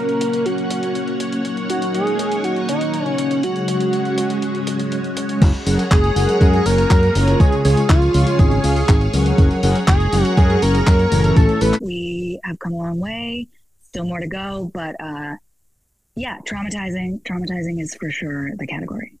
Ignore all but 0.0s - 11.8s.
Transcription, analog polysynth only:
0.00 1.42 F#3 medium
0.00 1.42 A#3 medium
0.00 1.42 C#4 medium
0.00 1.42 A#4 medium
1.45 3.40 F#3 medium
1.45 3.40 C#4 medium
1.45 3.40 D#4 medium
1.45 3.40 A#4 medium
3.43 5.39 C#3 medium
3.43 5.39 F#3 medium
3.43 5.39 G#3 medium
3.43 5.39 C#4 medium
3.43 5.39 G#4 medium
5.66 5.83 F#3 loud
5.66 5.83 C#4 medium
5.66 5.83 G#4 medium
5.66 5.83 A#4 medium
5.66 5.83 F#5 loud
6.16 6.63 F#3 medium
6.16 6.63 C#4 medium
6.16 6.63 G#4 medium
6.16 6.63 A#4 medium
6.16 6.63 F#5 loud
6.66 6.82 F#3 medium
6.66 6.82 C#4 medium
6.66 6.82 G#4 medium
6.66 6.82 A#4 medium
6.66 6.82 A#5 medium
7.15 7.62 C#3 medium
7.15 7.62 G#3 medium
7.15 7.62 C#4 medium
7.15 7.62 F4 medium
7.15 7.62 C#5 medium
7.65 7.81 C#3 loud
7.65 7.81 G#3 medium
7.65 7.81 C#4 medium
7.65 7.81 F4 medium
7.65 7.81 C#5 loud
8.14 8.61 C#3 medium
8.14 8.61 G#3 medium
8.14 8.61 C#4 medium
8.14 8.61 F4 medium
8.14 8.61 C#5 medium
8.64 8.80 C#3 medium
8.64 8.80 G#3 medium
8.64 8.80 C#4 medium
8.64 8.80 F4 medium
8.64 8.80 F5 medium
9.14 9.60 F#3 medium
9.14 9.60 C#4 medium
9.14 9.60 G#4 medium
9.14 9.60 A#4 medium
9.14 9.60 F#5 medium
9.63 9.79 F#3 medium
9.63 9.79 C#4 medium
9.63 9.79 G#4 medium
9.63 9.79 A#4 medium
9.63 9.79 F#5 loud
10.13 10.59 F#3 medium
10.13 10.59 C#4 medium
10.13 10.59 G#4 medium
10.13 10.59 A#4 medium
10.13 10.59 F#5 medium
10.62 10.78 F#3 medium
10.62 10.78 C#4 medium
10.62 10.78 G#4 medium
10.62 10.78 A#4 medium
10.62 10.78 A#5 medium
11.12 11.58 A2 medium
11.12 11.58 E3 medium
11.12 11.58 A3 medium
11.12 11.58 C#4 medium
11.12 11.59 A4 medium
11.61 11.78 A2 medium
11.61 11.78 E3 medium
11.61 11.78 A3 medium
11.61 11.78 C#4 medium
11.61 11.78 A4 loud

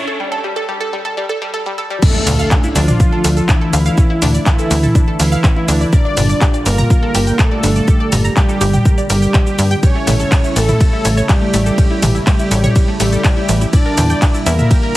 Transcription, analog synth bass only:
2.27 2.44 D2 loud
2.76 2.93 D2 loud
3.24 3.41 D2 medium
3.73 3.90 D2 medium
4.22 4.39 D2 loud
4.71 4.88 D2 loud
5.20 5.37 D2 medium
5.68 5.85 D2 medium
6.17 6.34 G1 loud
6.66 6.83 G1 loud
7.15 7.32 G1 medium
7.64 7.80 G1 medium
8.12 8.29 G1 loud
8.61 8.78 G1 loud
9.10 9.27 G1 medium
9.59 9.76 G2 medium
10.07 10.24 A1 loud
10.56 10.73 A1 loud
11.05 11.22 A1 medium
11.54 11.71 A1 medium
12.03 12.19 A1 loud
12.51 12.68 A1 loud
13.00 13.17 A1 medium
13.49 13.66 A1 medium
13.98 14.15 E2 loud
14.46 14.63 E2 loud

